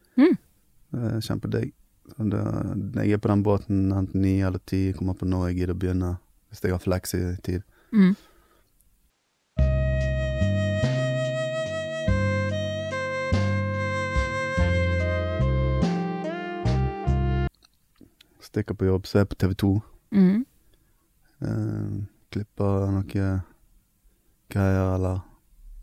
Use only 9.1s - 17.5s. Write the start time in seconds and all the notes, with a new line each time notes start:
9.58 C2 D3 A#3 E4 C5 D#5, kick, closed hi-hat
10.00 closed hi-hat
10.41 G2, closed hi-hat
10.82 C3, snare, closed hi-hat
11.25 closed hi-hat
11.66 G2, closed hi-hat
12.08 G2 C5, kick, closed hi-hat
12.49 D#5, closed hi-hat
12.90 C5, closed hi-hat
13.32 G2 C5, snare, closed hi-hat
13.73 closed hi-hat
14.15 kick, snare, closed hi-hat
14.57 F2 G3 D#4 F4 A4 C5, kick, closed hi-hat
14.99 D#5, closed hi-hat
15.39 C2 C5, closed hi-hat
15.81 F3 G4, snare, closed hi-hat
16.24 F4, closed hi-hat
16.65 C2 A#3 D#4 G4, snare, closed hi-hat
17.06 C2 F4, kick, closed hi-hat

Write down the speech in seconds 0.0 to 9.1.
Mm. Er kjempedigg. Det, jeg er på den båten enten ni eller ti, kommer på når jeg gidder å begynne, hvis jeg har fleksitid. Mm.